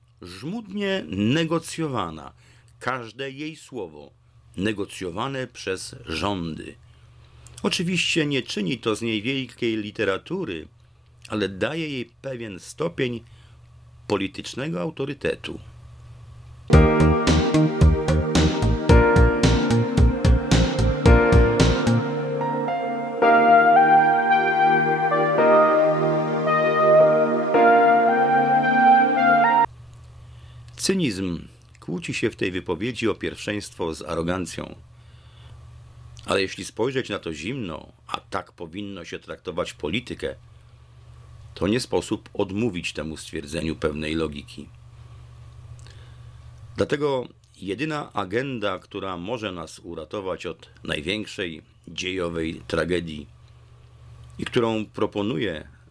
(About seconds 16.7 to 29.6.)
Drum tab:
HH |xxxxxxxx|xxxxxxxx|xxxx----|--------|
CB |-----x--|-----x--|--------|--------|
SD |--o---o-|--o---o-|--o-----|--------|
T2 |--------|--------|-o------|--------|
BD |o---o---|oo--oo--|oo------|--------|

HH |--------|--------|
CB |--------|--------|
SD |--------|--------|
T2 |--------|--------|
BD |--------|--------|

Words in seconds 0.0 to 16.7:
żmudnie negocjowana, każde jej słowo negocjowane przez rządy. Oczywiście nie czyni to z niej wielkiej literatury, ale daje jej pewien stopień politycznego autorytetu.